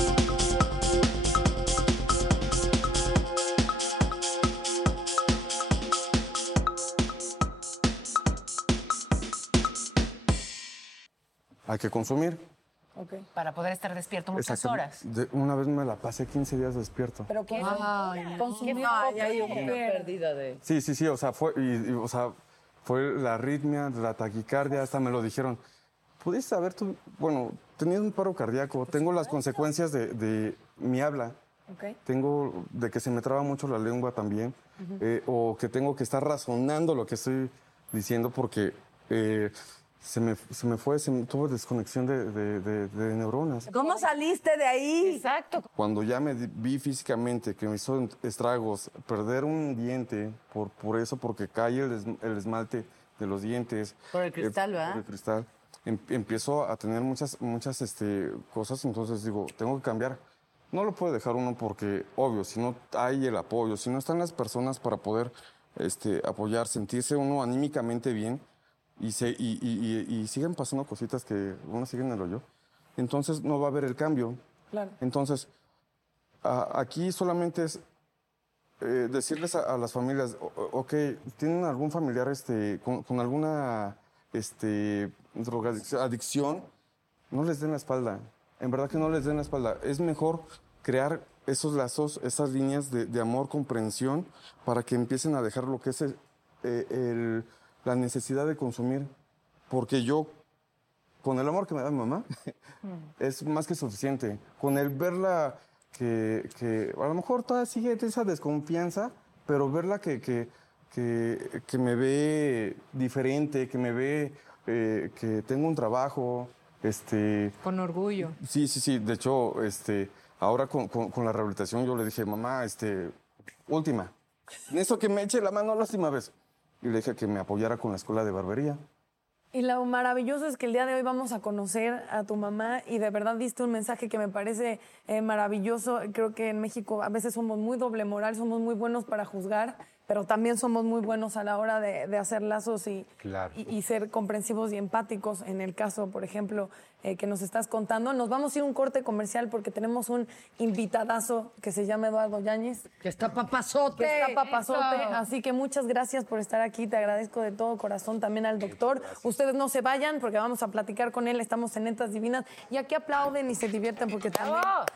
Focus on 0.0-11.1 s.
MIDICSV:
0, 0, Header, 1, 5, 480
1, 0, Start_track
1, 0, Key_signature, -4, "minor"
1, 0, Tempo, 425532
1, 1642, Time_signature, 4, 2, 24, 8
1, 12480, End_track
2, 0, Start_track
2, 0, Title_t, "Ambient pad"
2, 0, Program_c, 0, 92
2, 0, Note_on_c, 0, 65, 94
2, 0, Note_on_c, 0, 72, 84
2, 0, Note_on_c, 0, 79, 72
2, 1794, Note_on_c, 0, 80, 75
2, 1937, Note_off_c, 0, 79, 0
2, 7402, Note_off_c, 0, 65, 0
2, 7402, Note_off_c, 0, 72, 0
2, 7402, Note_off_c, 0, 80, 0
2, 12480, End_track
3, 0, Start_track
3, 0, Title_t, "Analog synth bass"
3, 0, Program_c, 1, 38
3, 82, Note_on_c, 1, 29, 93
3, 164, Note_off_c, 1, 29, 0
3, 322, Note_on_c, 1, 29, 88
3, 404, Note_off_c, 1, 29, 0
3, 442, Note_on_c, 1, 29, 101
3, 524, Note_off_c, 1, 29, 0
3, 562, Note_on_c, 1, 29, 90
3, 644, Note_off_c, 1, 29, 0
3, 802, Note_on_c, 1, 31, 88
3, 884, Note_off_c, 1, 31, 0
3, 922, Note_on_c, 1, 29, 104
3, 1004, Note_off_c, 1, 29, 0
3, 1042, Note_on_c, 1, 29, 93
3, 1124, Note_off_c, 1, 29, 0
3, 1282, Note_on_c, 1, 32, 86
3, 1364, Note_off_c, 1, 32, 0
3, 1402, Note_on_c, 1, 32, 100
3, 1484, Note_off_c, 1, 32, 0
3, 1522, Note_on_c, 1, 32, 90
3, 1604, Note_off_c, 1, 32, 0
3, 1762, Note_on_c, 1, 29, 86
3, 1844, Note_off_c, 1, 29, 0
3, 1882, Note_on_c, 1, 29, 99
3, 1964, Note_off_c, 1, 29, 0
3, 2002, Note_on_c, 1, 29, 91
3, 2084, Note_off_c, 1, 29, 0
3, 2242, Note_on_c, 1, 29, 87
3, 2324, Note_off_c, 1, 29, 0
3, 2362, Note_on_c, 1, 31, 99
3, 2444, Note_off_c, 1, 31, 0
3, 2482, Note_on_c, 1, 29, 93
3, 2564, Note_off_c, 1, 29, 0
3, 2722, Note_on_c, 1, 31, 89
3, 2804, Note_off_c, 1, 31, 0
3, 2842, Note_on_c, 1, 29, 103
3, 2924, Note_off_c, 1, 29, 0
3, 2962, Note_on_c, 1, 29, 92
3, 3044, Note_off_c, 1, 29, 0
3, 3202, Note_on_c, 1, 29, 85
3, 3284, Note_off_c, 1, 29, 0
3, 3322, Note_on_c, 1, 29, 101
3, 3404, Note_off_c, 1, 29, 0
3, 3442, Note_on_c, 1, 29, 91
3, 3524, Note_off_c, 1, 29, 0
3, 12480, End_track
4, 0, Start_track
4, 0, Title_t, "Shekere"
4, 79, Note_on_c, 9, 82, 38
4, 192, Note_off_c, 9, 82, 0
4, 203, Note_on_c, 9, 82, 55
4, 316, Note_off_c, 9, 82, 0
4, 335, Note_on_c, 9, 82, 30
4, 440, Note_off_c, 9, 82, 0
4, 440, Note_on_c, 9, 82, 100
4, 552, Note_off_c, 9, 82, 0
4, 563, Note_on_c, 9, 82, 43
4, 676, Note_off_c, 9, 82, 0
4, 682, Note_on_c, 9, 82, 54
4, 795, Note_off_c, 9, 82, 0
4, 802, Note_on_c, 9, 82, 27
4, 914, Note_off_c, 9, 82, 0
4, 929, Note_on_c, 9, 82, 88
4, 1042, Note_off_c, 9, 82, 0
4, 1044, Note_on_c, 9, 82, 43
4, 1156, Note_off_c, 9, 82, 0
4, 1170, Note_on_c, 9, 82, 53
4, 1280, Note_off_c, 9, 82, 0
4, 1280, Note_on_c, 9, 82, 29
4, 1393, Note_off_c, 9, 82, 0
4, 1405, Note_on_c, 9, 82, 89
4, 1518, Note_off_c, 9, 82, 0
4, 1529, Note_on_c, 9, 82, 37
4, 1640, Note_off_c, 9, 82, 0
4, 1640, Note_on_c, 9, 82, 50
4, 1753, Note_off_c, 9, 82, 0
4, 1768, Note_on_c, 9, 82, 26
4, 1881, Note_off_c, 9, 82, 0
4, 1889, Note_on_c, 9, 82, 89
4, 2001, Note_off_c, 9, 82, 0
4, 2006, Note_on_c, 9, 82, 42
4, 2117, Note_off_c, 9, 82, 0
4, 2117, Note_on_c, 9, 82, 57
4, 2230, Note_off_c, 9, 82, 0
4, 2245, Note_on_c, 9, 82, 26
4, 2357, Note_off_c, 9, 82, 0
4, 2357, Note_on_c, 9, 82, 96
4, 2470, Note_off_c, 9, 82, 0
4, 2480, Note_on_c, 9, 82, 38
4, 2593, Note_off_c, 9, 82, 0
4, 2601, Note_on_c, 9, 82, 52
4, 2714, Note_off_c, 9, 82, 0
4, 2725, Note_on_c, 9, 82, 25
4, 2838, Note_off_c, 9, 82, 0
4, 2841, Note_on_c, 9, 82, 89
4, 2954, Note_off_c, 9, 82, 0
4, 2959, Note_on_c, 9, 82, 42
4, 3072, Note_off_c, 9, 82, 0
4, 3085, Note_on_c, 9, 82, 55
4, 3198, Note_off_c, 9, 82, 0
4, 3208, Note_on_c, 9, 82, 26
4, 3320, Note_off_c, 9, 82, 0
4, 3323, Note_on_c, 9, 82, 102
4, 3436, Note_off_c, 9, 82, 0
4, 3441, Note_on_c, 9, 82, 40
4, 3553, Note_off_c, 9, 82, 0
4, 3558, Note_on_c, 9, 82, 54
4, 3670, Note_off_c, 9, 82, 0
4, 3672, Note_on_c, 9, 82, 26
4, 3785, Note_off_c, 9, 82, 0
4, 3805, Note_on_c, 9, 82, 85
4, 3916, Note_off_c, 9, 82, 0
4, 3916, Note_on_c, 9, 82, 38
4, 4029, Note_off_c, 9, 82, 0
4, 4044, Note_on_c, 9, 82, 54
4, 4157, Note_off_c, 9, 82, 0
4, 4162, Note_on_c, 9, 82, 25
4, 4275, Note_off_c, 9, 82, 0
4, 4286, Note_on_c, 9, 82, 83
4, 4399, Note_off_c, 9, 82, 0
4, 4399, Note_on_c, 9, 82, 38
4, 4512, Note_off_c, 9, 82, 0
4, 4524, Note_on_c, 9, 82, 49
4, 4637, Note_off_c, 9, 82, 0
4, 4644, Note_on_c, 9, 82, 26
4, 4756, Note_off_c, 9, 82, 0
4, 4766, Note_on_c, 9, 82, 98
4, 4879, Note_off_c, 9, 82, 0
4, 4887, Note_on_c, 9, 82, 39
4, 4997, Note_off_c, 9, 82, 0
4, 4997, Note_on_c, 9, 82, 53
4, 5110, Note_off_c, 9, 82, 0
4, 5122, Note_on_c, 9, 82, 27
4, 5235, Note_off_c, 9, 82, 0
4, 5244, Note_on_c, 9, 82, 92
4, 5356, Note_off_c, 9, 82, 0
4, 5356, Note_on_c, 9, 82, 41
4, 5469, Note_off_c, 9, 82, 0
4, 5482, Note_on_c, 9, 82, 47
4, 5595, Note_off_c, 9, 82, 0
4, 5605, Note_on_c, 9, 82, 25
4, 5717, Note_off_c, 9, 82, 0
4, 5717, Note_on_c, 9, 82, 88
4, 5830, Note_off_c, 9, 82, 0
4, 5840, Note_on_c, 9, 82, 38
4, 5953, Note_off_c, 9, 82, 0
4, 5956, Note_on_c, 9, 82, 46
4, 6069, Note_off_c, 9, 82, 0
4, 6087, Note_on_c, 9, 82, 25
4, 6200, Note_off_c, 9, 82, 0
4, 6203, Note_on_c, 9, 82, 93
4, 6316, Note_off_c, 9, 82, 0
4, 6328, Note_on_c, 9, 82, 37
4, 6440, Note_off_c, 9, 82, 0
4, 6446, Note_on_c, 9, 82, 51
4, 6559, Note_off_c, 9, 82, 0
4, 6561, Note_on_c, 9, 82, 26
4, 6673, Note_off_c, 9, 82, 0
4, 6678, Note_on_c, 9, 82, 91
4, 6791, Note_off_c, 9, 82, 0
4, 6812, Note_on_c, 9, 82, 37
4, 6924, Note_off_c, 9, 82, 0
4, 6924, Note_on_c, 9, 82, 46
4, 7037, Note_off_c, 9, 82, 0
4, 7044, Note_on_c, 9, 82, 24
4, 7157, Note_off_c, 9, 82, 0
4, 7167, Note_on_c, 9, 82, 91
4, 7279, Note_off_c, 9, 82, 0
4, 7289, Note_on_c, 9, 82, 38
4, 7402, Note_off_c, 9, 82, 0
4, 12480, End_track
5, 0, Start_track
5, 0, Title_t, "Drums"
5, 82, Note_on_c, 9, 42, 51
5, 195, Note_off_c, 9, 42, 0
5, 202, Note_on_c, 9, 36, 126
5, 202, Note_on_c, 9, 38, 124
5, 202, Note_on_c, 9, 42, 76
5, 315, Note_off_c, 9, 36, 0
5, 315, Note_off_c, 9, 38, 0
5, 315, Note_off_c, 9, 42, 0
5, 322, Note_on_c, 9, 76, 40
5, 435, Note_off_c, 9, 76, 0
5, 442, Note_on_c, 9, 46, 111
5, 555, Note_off_c, 9, 46, 0
5, 562, Note_on_c, 9, 42, 50
5, 675, Note_off_c, 9, 42, 0
5, 682, Note_on_c, 9, 36, 122
5, 683, Note_on_c, 9, 42, 79
5, 683, Note_on_c, 9, 76, 80
5, 795, Note_off_c, 9, 36, 0
5, 795, Note_off_c, 9, 42, 0
5, 795, Note_off_c, 9, 76, 0
5, 923, Note_on_c, 9, 46, 107
5, 1035, Note_off_c, 9, 46, 0
5, 1042, Note_on_c, 9, 42, 52
5, 1155, Note_off_c, 9, 42, 0
5, 1162, Note_on_c, 9, 36, 121
5, 1163, Note_on_c, 9, 38, 121
5, 1163, Note_on_c, 9, 42, 79
5, 1163, Note_on_c, 9, 76, 39
5, 1275, Note_off_c, 9, 36, 0
5, 1275, Note_off_c, 9, 38, 0
5, 1275, Note_off_c, 9, 42, 0
5, 1275, Note_off_c, 9, 76, 0
5, 1402, Note_on_c, 9, 46, 112
5, 1515, Note_off_c, 9, 46, 0
5, 1522, Note_on_c, 9, 42, 50
5, 1522, Note_on_c, 9, 76, 76
5, 1635, Note_off_c, 9, 42, 0
5, 1635, Note_off_c, 9, 76, 0
5, 1642, Note_on_c, 9, 36, 121
5, 1643, Note_on_c, 9, 42, 76
5, 1755, Note_off_c, 9, 36, 0
5, 1756, Note_off_c, 9, 42, 0
5, 1882, Note_on_c, 9, 46, 110
5, 1995, Note_off_c, 9, 46, 0
5, 2002, Note_on_c, 9, 42, 51
5, 2002, Note_on_c, 9, 76, 40
5, 2115, Note_off_c, 9, 42, 0
5, 2115, Note_off_c, 9, 76, 0
5, 2122, Note_on_c, 9, 36, 121
5, 2122, Note_on_c, 9, 38, 116
5, 2122, Note_on_c, 9, 42, 74
5, 2235, Note_off_c, 9, 36, 0
5, 2235, Note_off_c, 9, 38, 0
5, 2235, Note_off_c, 9, 42, 0
5, 2362, Note_on_c, 9, 46, 106
5, 2362, Note_on_c, 9, 76, 78
5, 2475, Note_off_c, 9, 46, 0
5, 2475, Note_off_c, 9, 76, 0
5, 2483, Note_on_c, 9, 42, 49
5, 2595, Note_off_c, 9, 42, 0
5, 2602, Note_on_c, 9, 36, 120
5, 2602, Note_on_c, 9, 42, 77
5, 2715, Note_off_c, 9, 36, 0
5, 2715, Note_off_c, 9, 42, 0
5, 2722, Note_on_c, 9, 38, 36
5, 2835, Note_off_c, 9, 38, 0
5, 2842, Note_on_c, 9, 46, 109
5, 2842, Note_on_c, 9, 76, 38
5, 2955, Note_off_c, 9, 46, 0
5, 2955, Note_off_c, 9, 76, 0
5, 2962, Note_on_c, 9, 42, 49
5, 3075, Note_off_c, 9, 42, 0
5, 3082, Note_on_c, 9, 36, 118
5, 3082, Note_on_c, 9, 38, 116
5, 3082, Note_on_c, 9, 42, 76
5, 3195, Note_off_c, 9, 36, 0
5, 3195, Note_off_c, 9, 38, 0
5, 3195, Note_off_c, 9, 42, 0
5, 3203, Note_on_c, 9, 42, 34
5, 3203, Note_on_c, 9, 76, 79
5, 3315, Note_off_c, 9, 42, 0
5, 3315, Note_off_c, 9, 76, 0
5, 3322, Note_on_c, 9, 46, 107
5, 3435, Note_off_c, 9, 46, 0
5, 3443, Note_on_c, 9, 42, 49
5, 3556, Note_off_c, 9, 42, 0
5, 3562, Note_on_c, 9, 36, 117
5, 3563, Note_on_c, 9, 42, 75
5, 3675, Note_off_c, 9, 36, 0
5, 3675, Note_off_c, 9, 42, 0
5, 3803, Note_on_c, 9, 46, 106
5, 3803, Note_on_c, 9, 76, 41
5, 3916, Note_off_c, 9, 46, 0
5, 3916, Note_off_c, 9, 76, 0
5, 3923, Note_on_c, 9, 42, 49
5, 4035, Note_off_c, 9, 42, 0
5, 4042, Note_on_c, 9, 36, 121
5, 4043, Note_on_c, 9, 38, 113
5, 4043, Note_on_c, 9, 42, 75
5, 4155, Note_off_c, 9, 36, 0
5, 4156, Note_off_c, 9, 38, 0
5, 4156, Note_off_c, 9, 42, 0
5, 4163, Note_on_c, 9, 76, 84
5, 4276, Note_off_c, 9, 76, 0
5, 4283, Note_on_c, 9, 46, 101
5, 4395, Note_off_c, 9, 46, 0
5, 4402, Note_on_c, 9, 42, 48
5, 4515, Note_off_c, 9, 42, 0
5, 4522, Note_on_c, 9, 36, 118
5, 4523, Note_on_c, 9, 42, 78
5, 4635, Note_off_c, 9, 36, 0
5, 4635, Note_off_c, 9, 42, 0
5, 4643, Note_on_c, 9, 76, 42
5, 4755, Note_off_c, 9, 76, 0
5, 4762, Note_on_c, 9, 46, 103
5, 4875, Note_off_c, 9, 46, 0
5, 4882, Note_on_c, 9, 42, 49
5, 4995, Note_off_c, 9, 42, 0
5, 5002, Note_on_c, 9, 36, 116
5, 5002, Note_on_c, 9, 38, 111
5, 5002, Note_on_c, 9, 42, 76
5, 5002, Note_on_c, 9, 76, 82
5, 5115, Note_off_c, 9, 36, 0
5, 5115, Note_off_c, 9, 38, 0
5, 5115, Note_off_c, 9, 42, 0
5, 5115, Note_off_c, 9, 76, 0
5, 5242, Note_on_c, 9, 46, 103
5, 5355, Note_off_c, 9, 46, 0
5, 5362, Note_on_c, 9, 42, 49
5, 5475, Note_off_c, 9, 42, 0
5, 5482, Note_on_c, 9, 36, 115
5, 5482, Note_on_c, 9, 42, 78
5, 5482, Note_on_c, 9, 76, 42
5, 5595, Note_off_c, 9, 36, 0
5, 5595, Note_off_c, 9, 42, 0
5, 5595, Note_off_c, 9, 76, 0
5, 5722, Note_on_c, 9, 46, 104
5, 5835, Note_off_c, 9, 46, 0
5, 5842, Note_on_c, 9, 42, 52
5, 5842, Note_on_c, 9, 76, 82
5, 5955, Note_off_c, 9, 42, 0
5, 5955, Note_off_c, 9, 76, 0
5, 5962, Note_on_c, 9, 36, 113
5, 5962, Note_on_c, 9, 38, 112
5, 5962, Note_on_c, 9, 42, 77
5, 6075, Note_off_c, 9, 36, 0
5, 6075, Note_off_c, 9, 38, 0
5, 6075, Note_off_c, 9, 42, 0
5, 6202, Note_on_c, 9, 46, 99
5, 6315, Note_off_c, 9, 46, 0
5, 6322, Note_on_c, 9, 42, 52
5, 6322, Note_on_c, 9, 76, 39
5, 6435, Note_off_c, 9, 42, 0
5, 6435, Note_off_c, 9, 76, 0
5, 6442, Note_on_c, 9, 36, 113
5, 6442, Note_on_c, 9, 42, 79
5, 6555, Note_off_c, 9, 36, 0
5, 6555, Note_off_c, 9, 42, 0
5, 6562, Note_on_c, 9, 38, 36
5, 6675, Note_off_c, 9, 38, 0
5, 6682, Note_on_c, 9, 46, 97
5, 6682, Note_on_c, 9, 76, 78
5, 6795, Note_off_c, 9, 46, 0
5, 6795, Note_off_c, 9, 76, 0
5, 6803, Note_on_c, 9, 42, 50
5, 6915, Note_off_c, 9, 42, 0
5, 6922, Note_on_c, 9, 36, 115
5, 6922, Note_on_c, 9, 38, 115
5, 6922, Note_on_c, 9, 42, 77
5, 7035, Note_off_c, 9, 36, 0
5, 7035, Note_off_c, 9, 38, 0
5, 7035, Note_off_c, 9, 42, 0
5, 7162, Note_on_c, 9, 46, 103
5, 7162, Note_on_c, 9, 76, 41
5, 7275, Note_off_c, 9, 46, 0
5, 7275, Note_off_c, 9, 76, 0
5, 7282, Note_on_c, 9, 42, 50
5, 7395, Note_off_c, 9, 42, 0
5, 7402, Note_on_c, 9, 36, 112
5, 7402, Note_on_c, 9, 42, 82
5, 7515, Note_off_c, 9, 36, 0
5, 7515, Note_off_c, 9, 42, 0
5, 7522, Note_on_c, 9, 76, 82
5, 7635, Note_off_c, 9, 76, 0
5, 7642, Note_on_c, 9, 46, 102
5, 7755, Note_off_c, 9, 46, 0
5, 7762, Note_on_c, 9, 42, 53
5, 7875, Note_off_c, 9, 42, 0
5, 7882, Note_on_c, 9, 36, 113
5, 7882, Note_on_c, 9, 38, 112
5, 7882, Note_on_c, 9, 42, 79
5, 7995, Note_off_c, 9, 36, 0
5, 7995, Note_off_c, 9, 38, 0
5, 7995, Note_off_c, 9, 42, 0
5, 8003, Note_on_c, 9, 76, 41
5, 8116, Note_off_c, 9, 76, 0
5, 8123, Note_on_c, 9, 46, 98
5, 8235, Note_off_c, 9, 46, 0
5, 8243, Note_on_c, 9, 42, 53
5, 8355, Note_off_c, 9, 42, 0
5, 8362, Note_on_c, 9, 36, 108
5, 8362, Note_on_c, 9, 42, 83
5, 8362, Note_on_c, 9, 76, 83
5, 8475, Note_off_c, 9, 36, 0
5, 8475, Note_off_c, 9, 42, 0
5, 8475, Note_off_c, 9, 76, 0
5, 8602, Note_on_c, 9, 46, 97
5, 8715, Note_off_c, 9, 46, 0
5, 8722, Note_on_c, 9, 42, 54
5, 8835, Note_off_c, 9, 42, 0
5, 8842, Note_on_c, 9, 36, 111
5, 8843, Note_on_c, 9, 38, 117
5, 8843, Note_on_c, 9, 42, 82
5, 8843, Note_on_c, 9, 76, 40
5, 8955, Note_off_c, 9, 36, 0
5, 8955, Note_off_c, 9, 38, 0
5, 8955, Note_off_c, 9, 42, 0
5, 8955, Note_off_c, 9, 76, 0
5, 9082, Note_on_c, 9, 46, 102
5, 9195, Note_off_c, 9, 46, 0
5, 9202, Note_on_c, 9, 42, 51
5, 9202, Note_on_c, 9, 76, 80
5, 9315, Note_off_c, 9, 42, 0
5, 9315, Note_off_c, 9, 76, 0
5, 9322, Note_on_c, 9, 36, 114
5, 9323, Note_on_c, 9, 42, 84
5, 9435, Note_off_c, 9, 36, 0
5, 9435, Note_off_c, 9, 42, 0
5, 9443, Note_on_c, 9, 42, 39
5, 9556, Note_off_c, 9, 42, 0
5, 9563, Note_on_c, 9, 46, 104
5, 9675, Note_off_c, 9, 46, 0
5, 9683, Note_on_c, 9, 42, 55
5, 9683, Note_on_c, 9, 76, 37
5, 9795, Note_off_c, 9, 42, 0
5, 9795, Note_off_c, 9, 76, 0
5, 9802, Note_on_c, 9, 36, 114
5, 9802, Note_on_c, 9, 38, 117
5, 9802, Note_on_c, 9, 42, 80
5, 9915, Note_off_c, 9, 36, 0
5, 9915, Note_off_c, 9, 38, 0
5, 9915, Note_off_c, 9, 42, 0
5, 10042, Note_on_c, 9, 46, 97
5, 10042, Note_on_c, 9, 76, 75
5, 10155, Note_off_c, 9, 46, 0
5, 10155, Note_off_c, 9, 76, 0
5, 10162, Note_on_c, 9, 42, 53
5, 10275, Note_off_c, 9, 42, 0
5, 10282, Note_on_c, 9, 36, 110
5, 10282, Note_on_c, 9, 46, 59
5, 10395, Note_off_c, 9, 36, 0
5, 10395, Note_off_c, 9, 46, 0
5, 10402, Note_on_c, 9, 38, 36
5, 10515, Note_off_c, 9, 38, 0
5, 10522, Note_on_c, 9, 46, 98
5, 10522, Note_on_c, 9, 76, 37
5, 10635, Note_off_c, 9, 46, 0
5, 10635, Note_off_c, 9, 76, 0
5, 10642, Note_on_c, 9, 42, 54
5, 10755, Note_off_c, 9, 42, 0
5, 10762, Note_on_c, 9, 36, 113
5, 10762, Note_on_c, 9, 38, 121
5, 10762, Note_on_c, 9, 42, 81
5, 10875, Note_off_c, 9, 36, 0
5, 10875, Note_off_c, 9, 38, 0
5, 10875, Note_off_c, 9, 42, 0
5, 10882, Note_on_c, 9, 42, 38
5, 10882, Note_on_c, 9, 76, 78
5, 10995, Note_off_c, 9, 42, 0
5, 10995, Note_off_c, 9, 76, 0
5, 11002, Note_on_c, 9, 46, 101
5, 11115, Note_off_c, 9, 46, 0
5, 11122, Note_on_c, 9, 42, 53
5, 11235, Note_off_c, 9, 42, 0
5, 11242, Note_on_c, 9, 36, 111
5, 11242, Note_on_c, 9, 38, 85
5, 11355, Note_off_c, 9, 36, 0
5, 11355, Note_off_c, 9, 38, 0
5, 11602, Note_on_c, 9, 36, 115
5, 11602, Note_on_c, 9, 49, 82
5, 11715, Note_off_c, 9, 36, 0
5, 11715, Note_off_c, 9, 49, 0
5, 12480, End_track
0, 0, End_of_file